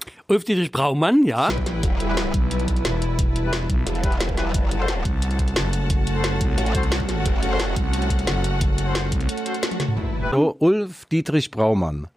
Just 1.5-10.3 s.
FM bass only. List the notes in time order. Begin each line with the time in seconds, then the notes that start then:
Already playing: B1
2.34 B1
2.85 E1
3.70 B1
5.05 C2
5.56 F#1
6.41 C2
6.75 C2
7.76 C2
8.27 F#1
9.12 C2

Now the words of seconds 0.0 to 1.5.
Ulf Dietrich Braumann, ja.